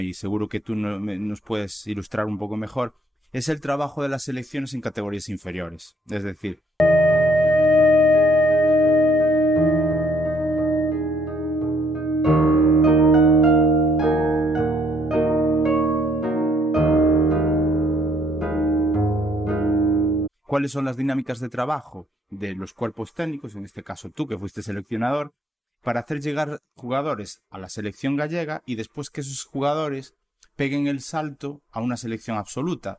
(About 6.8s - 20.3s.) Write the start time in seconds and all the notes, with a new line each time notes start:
Already playing: E2 D#4 G#4 D#5
7.09 B2
7.44 D#4
7.78 B2
8.14 G#4
8.50 D#4
8.85 B2
9.20 D#4
9.56 E2
9.90 B2
10.25 D#4
10.57 B2
10.91 G#4
11.27 D#4
11.61 B2
11.95 D#4
12.24 D#1 D#2 C#5
12.84 A#3 D#4 F#4 A#4 D#5
13.14 F#5
13.43 F5
13.99 A#3 D#4 F#4 A#4 G#5
14.55 A#2 F#5
15.11 A#3 D#4 F#4 A#4 D#5
15.65 C#5
16.22 A#3 D#4 F#4 A#4
16.74 D#1 D#2 D#5
17.30 G#3 D#4 F4 B4
18.41 G#3 D#4 F4 B4
18.94 G#2
19.47 G#3 D#4 F4 B4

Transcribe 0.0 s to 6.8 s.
y seguro que tú no, me, nos puedes ilustrar un poco mejor, es el trabajo de las selecciones en categorías inferiores. Es decir,